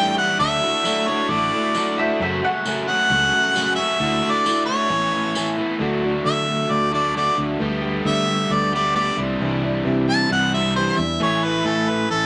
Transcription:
Already playing: steel-string acoustic guitar A2 D3 G3 D4 E4, overdriven electric guitar A2 E3 C#4 G4, harmonica G5
0.16 steel-string acoustic guitar G3 D4 E4, overdriven electric guitar C#4 G4, harmonica F#5
0.39 fingered electric bass D2, steel-string acoustic guitar D3 F#3 A3 D4 E4, overdriven electric guitar F#4, harmonica E5
0.61 steel-string acoustic guitar A3 D4 E4, overdriven electric guitar F#4
0.84 steel-string acoustic guitar D3 F#3 A3 D4 E4, overdriven electric guitar F#4, tambourine
1.07 steel-string acoustic guitar A3 D4 E4, overdriven electric guitar F#4, harmonica C#5
1.29 fingered electric bass A1, overdriven electric guitar D3 F#4, steel-string acoustic guitar F#3 A3 D4 E4, harmonica D5
1.53 steel-string acoustic guitar A3 D4 E4
1.75 steel-string acoustic guitar D3 F#3 A3 D4 E4, overdriven electric guitar F#4, tambourine
1.97 steel-string acoustic guitar A3 D4 E4, overdriven electric guitar F#4, mandolin C5 E5
2.19 steel-string acoustic guitar F#2 C#3 F#3 A3 C#4 F#4, fingered electric bass F#2, mandolin C5 E5
2.42 steel-string acoustic guitar F#3 A3 C#4 F#4, mandolin F#5
2.65 steel-string acoustic guitar F#2 C#3 F#3 A3 C#4 F#4, tambourine
2.87 steel-string acoustic guitar F#3 A3 C#4 F#4, harmonica F#5
3.10 fingered electric bass C#2, overdriven electric guitar F#2 C#3, steel-string acoustic guitar F#3 A3 C#4 F#4
3.33 steel-string acoustic guitar F#3 A3 C#4 F#4
3.55 steel-string acoustic guitar F#2 C#3 F#3 A3 C#4 F#4, tambourine
3.76 steel-string acoustic guitar F#4, harmonica E5
3.80 steel-string acoustic guitar F#3 A3 C#4
4.00 fingered electric bass D2, steel-string acoustic guitar D3 A3 E4 F#4, overdriven electric guitar D4
4.22 steel-string acoustic guitar A3 E4 F#4, overdriven electric guitar D4
4.31 harmonica D5
4.45 steel-string acoustic guitar D3 A3 E4 F#4, overdriven electric guitar D4, tambourine
4.66 overdriven electric guitar D4, steel-string acoustic guitar E4 F#4, harmonica C#5
4.70 steel-string acoustic guitar A3
4.89 fingered electric bass A1, overdriven electric guitar A2 A3, steel-string acoustic guitar E3 B3 C#4 E4
5.12 steel-string acoustic guitar B3 C#4 E4
5.35 steel-string acoustic guitar A2 E3 B3 C#4 E4, overdriven electric guitar A3, tambourine
5.56 overdriven electric guitar A3, steel-string acoustic guitar B3 C#4 E4
5.79 fingered electric bass D2, steel-string acoustic guitar D3 A3 D4 F#4, overdriven electric guitar F#3
6.02 steel-string acoustic guitar A3 D4 F#4
6.24 steel-string acoustic guitar D3 A3 D4 F#4, fingered electric bass D3, harmonica E5
6.47 steel-string acoustic guitar A3 D4 F#4
6.69 fingered electric bass D2, steel-string acoustic guitar D3 A3 D4 F#4, harmonica D5
6.91 overdriven electric guitar D3 F#3, steel-string acoustic guitar A3 D4 F#4, harmonica D5
7.14 steel-string acoustic guitar D3 A3 D4 F#4, overdriven electric guitar F#3, harmonica D5
7.36 fingered electric bass D2, steel-string acoustic guitar A3 D4 F#4
7.59 fingered electric bass D2, steel-string acoustic guitar D3 A3 B3 G4, overdriven electric guitar G3
7.82 steel-string acoustic guitar A3 B3 G4
8.04 steel-string acoustic guitar D3 A3 B3 G4, fingered electric bass D3, harmonica E5
8.27 steel-string acoustic guitar A3 B3 G4
8.50 fingered electric bass D2, steel-string acoustic guitar D3 A3 B3 G4, harmonica D5
8.73 overdriven electric guitar D3 G3, steel-string acoustic guitar A3 B3 G4, harmonica D5
8.95 steel-string acoustic guitar D3 A3 B3 G4, overdriven electric guitar G3, harmonica D5
9.17 fingered electric bass C2, overdriven electric guitar C3 E3 C4, steel-string acoustic guitar G3 D4 E4
9.40 fingered electric bass C2, steel-string acoustic guitar C3 E3 G3 D4 E4
9.62 steel-string acoustic guitar G3 D4 E4
9.84 steel-string acoustic guitar C3 E3 G3 D4 E4, fingered electric bass C3
10.08 steel-string acoustic guitar G3 E4, harmonica A5
10.29 fingered electric bass C2, overdriven electric guitar C3 C4, steel-string acoustic guitar E3 G3, harmonica F#5
10.33 steel-string acoustic guitar D4 E4
10.53 overdriven electric guitar C3 E3 C4, steel-string acoustic guitar G3 D4 E4, harmonica E5
10.76 steel-string acoustic guitar C3 E3 G3 D4 E4, harmonica C5
10.97 fingered electric bass E2, steel-string acoustic guitar G3 D4 E4, harmonica E5
11.18 fingered electric bass A1, steel-string acoustic guitar A2 E3 A3 C#4 E4
11.23 harmonica C#5
11.42 steel-string acoustic guitar A3 C#4 E4, harmonica B4
11.64 steel-string acoustic guitar A2 E3 A3 C#4 E4, fingered electric bass A2, harmonica A4
11.87 steel-string acoustic guitar A3 C#4 E4, harmonica B4
12.09 fingered electric bass A1, steel-string acoustic guitar E3 A3 C#4 E4, harmonica A4

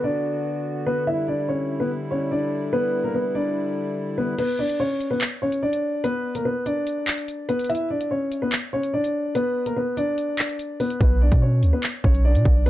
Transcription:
Already playing: harmonium D3 B3 F#4, downlifter
0.04 grand piano D4 D5
0.87 grand piano B3 B4
1.07 harmonium G3 E4, grand piano E4 E5
1.28 grand piano D4 D5
1.49 grand piano C#4 C#5
1.80 grand piano B3 B4
2.11 grand piano C#4 C#5
2.32 grand piano D4 D5
2.73 grand piano B3 B4
3.04 grand piano A#3 A#4
3.14 grand piano B3 B4
3.35 grand piano D4 D5
4.18 grand piano B3 B4
4.38 grand piano B3 B4, closed hi-hat, crash
4.59 grand piano D4 D5
4.70 closed hi-hat
4.80 grand piano C#4 C#5
5.00 closed hi-hat
5.11 grand piano B3 B4
5.21 clap, closed hi-hat
5.42 grand piano C#4 C#5
5.52 closed hi-hat
5.63 grand piano D4 D5
5.73 closed hi-hat
6.04 grand piano B3 B4, closed hi-hat
6.35 grand piano A#3 A#4, closed hi-hat
6.45 grand piano B3 B4
6.66 grand piano D4 D5, closed hi-hat
6.87 closed hi-hat
7.07 clap
7.18 closed hi-hat
7.28 closed hi-hat
7.49 grand piano B3 B4, closed hi-hat
7.59 closed hi-hat
7.64 closed hi-hat
7.70 grand piano E4 E5, closed hi-hat
7.75 closed hi-hat
7.90 grand piano D4 D5
8.01 closed hi-hat
8.11 grand piano C#4 C#5
8.32 closed hi-hat
8.42 grand piano B3 B4
8.52 clap, closed hi-hat
8.73 grand piano C#4 C#5
8.83 closed hi-hat
8.94 grand piano D4 D5
9.04 closed hi-hat
9.35 grand piano B3 B4, closed hi-hat
9.66 grand piano A#3 A#4, closed hi-hat
9.76 grand piano B3 B4
9.97 grand piano D4 D5, closed hi-hat
10.18 closed hi-hat
10.39 clap
10.49 closed hi-hat
10.59 closed hi-hat
10.80 grand piano B3 B4, open hi-hat
10.90 closed hi-hat
11.01 808-style bass B1, grand piano B3 B4, kick, closed hi-hat
11.21 grand piano D4 D5
11.32 808-style bass B2, kick, closed hi-hat
11.42 grand piano C#4 C#5
11.63 808-style bass D2, closed hi-hat
11.73 grand piano B3 B4
11.83 clap, closed hi-hat
12.04 808-style bass B1, grand piano C#4 C#5, kick
12.14 closed hi-hat
12.25 grand piano D4 D5
12.35 808-style bass B2, closed hi-hat
12.45 808-style bass B1, kick
12.66 grand piano B4, closed hi-hat

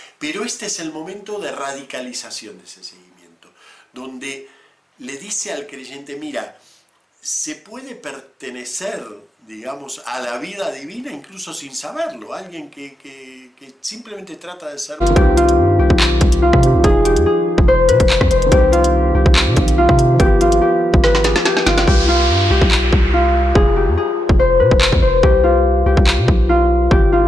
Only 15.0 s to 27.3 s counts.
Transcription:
Already playing: 808-style bass G1, grand piano F3 B3 G4, harp F4 G4 B4
15.07 grand piano D#3, closed hi-hat
15.16 808-style bass C2, grand piano C4, harp G4, kick, closed hi-hat
15.22 grand piano G4
15.37 harp F4, closed hi-hat
15.49 closed hi-hat
15.58 808-style bass G2
15.79 808-style bass C2, harp G4
15.90 808-style bass B1, kick
16.00 clap
16.21 808-style bass C2, kick, closed hi-hat
16.32 closed hi-hat
16.42 harp F4
16.53 808-style bass C3, kick, cross-stick
16.61 grand piano D#3 C4, closed hi-hat
16.66 grand piano G4
16.74 808-style bass B1
16.79 grand piano F3
16.84 808-style bass F1, grand piano D#4, harp G#4, kick, closed hi-hat
16.90 grand piano G#4
17.05 harp G4, closed hi-hat
17.16 808-style bass F2, closed hi-hat
17.26 harp G#4
17.58 808-style bass F1, kick
17.68 harp C5
17.88 808-style bass C3, harp B4, closed hi-hat
18.00 808-style bass F1, kick, closed hi-hat
18.10 clap, closed hi-hat
18.21 808-style bass F2, kick, cross-stick
18.31 808-style bass F1, harp C5, closed hi-hat
18.42 closed hi-hat
18.46 grand piano D#3
18.52 808-style bass C2, grand piano C4, harp G4, kick, closed hi-hat
18.58 grand piano G4
18.72 harp F4, closed hi-hat
18.84 closed hi-hat
19.15 808-style bass C2, harp G4
19.26 808-style bass C2, kick
19.36 clap
19.47 808-style bass C3
19.54 808-style bass B1, grand piano D#3 C4, kick, closed hi-hat
19.60 grand piano F4
19.68 closed hi-hat
19.78 harp F4
19.89 808-style bass C3, kick, cross-stick
19.99 closed hi-hat
20.14 grand piano F3
20.20 808-style bass G1, grand piano B3, harp G4, kick, closed hi-hat
20.25 grand piano G4
20.41 808-style bass G#1, harp F4, closed hi-hat
20.52 closed hi-hat
20.61 harp G4
20.94 808-style bass G1, kick
21.04 harp B4, snare
21.15 808-style bass G#1, snare
21.24 harp G#4, snare, closed hi-hat
21.36 snare, closed hi-hat
21.45 harp G4, snare, closed hi-hat
21.57 snare
21.67 808-style bass G1, harp F4, snare, closed hi-hat
21.78 snare, closed hi-hat
21.87 808-style bass C2, harp G4, kick, downlifter
22.08 harp F4
22.30 808-style bass G2
22.50 808-style bass C2, harp G4
22.62 808-style bass B1, kick
22.71 clap
22.93 808-style bass C2, kick
23.13 harp F4
23.55 808-style bass F1, harp G#4, kick
23.76 harp G4
23.87 808-style bass F2
23.97 harp G#4
24.29 808-style bass F1, kick
24.39 harp C5
24.60 808-style bass C3, harp B4
24.71 808-style bass F1, kick
24.81 clap
24.92 808-style bass F2, kick
25.02 808-style bass F1, harp C5
25.23 808-style bass C2, harp G4, kick
25.44 harp F4
25.86 808-style bass C2, harp G4
25.97 808-style bass C2, kick
26.07 clap
26.18 808-style bass C3
26.28 808-style bass B1, kick
26.49 harp F4
26.91 808-style bass G1, harp G4, kick
27.12 808-style bass G#1, harp F4

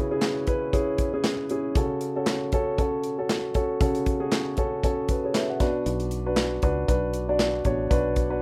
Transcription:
Already playing: grand piano C#3 C#4 E4 F#4 G#4 B4
0.11 grand piano C#4 E4 G#4
0.21 snare, clap, closed hi-hat
0.47 grand piano C#4 E4 B4, kick, closed hi-hat
0.73 grand piano C#4 E4 G#4, kick, closed hi-hat
0.98 kick, closed hi-hat
1.14 grand piano C#4 E4 G#4
1.24 snare, clap, closed hi-hat
1.49 grand piano C#4 E4 G#4, closed hi-hat
1.75 grand piano C#3 C#4 F#4 A4, kick, closed hi-hat
2.01 closed hi-hat
2.16 grand piano C#4 F#4 A4
2.26 snare, clap, closed hi-hat
2.52 grand piano C#4 F#4 A4, kick, closed hi-hat
2.78 grand piano C#4 F#4 A4, kick, closed hi-hat
3.04 closed hi-hat
3.19 grand piano C#4 F#4 A4
3.29 snare, clap, closed hi-hat
3.54 grand piano C#4 F#4 A4, kick, closed hi-hat
3.81 grand piano C#3 C#4 F#4 A4, kick, closed hi-hat
3.95 closed hi-hat
4.06 kick, closed hi-hat
4.20 grand piano C#4 F#4 G#4
4.31 snare, clap, closed hi-hat
4.57 grand piano C#4 F#4 A4, kick, closed hi-hat
4.83 grand piano C#4 F#4 A4, kick, closed hi-hat
5.08 grand piano F#4 B4, kick, closed hi-hat
5.24 grand piano G#4 C#5
5.34 grand piano B4 E5, snare, clap, closed hi-hat
5.50 grand piano C#5 F#5
5.60 grand piano B2 D4 F#4 B4, kick, snare, closed hi-hat
5.86 fingered electric bass B1, closed hi-hat
6.00 closed hi-hat
6.11 closed hi-hat
6.26 grand piano D4 F#4 B4
6.36 snare, clap, closed hi-hat
6.62 fingered electric bass C#2, grand piano D4 F#4 B4, kick, closed hi-hat
6.88 fingered electric bass B1, grand piano D4 F#4 B4, kick, closed hi-hat
7.13 closed hi-hat
7.29 grand piano D4 F#4 D5
7.39 snare, clap, closed hi-hat
7.65 fingered electric bass A1, grand piano B2 D4 F#4 C#5, kick, closed hi-hat
7.90 fingered electric bass B1, grand piano D4 F#4 B4, kick, closed hi-hat
8.16 kick, closed hi-hat
8.30 grand piano D4 F#4 B4

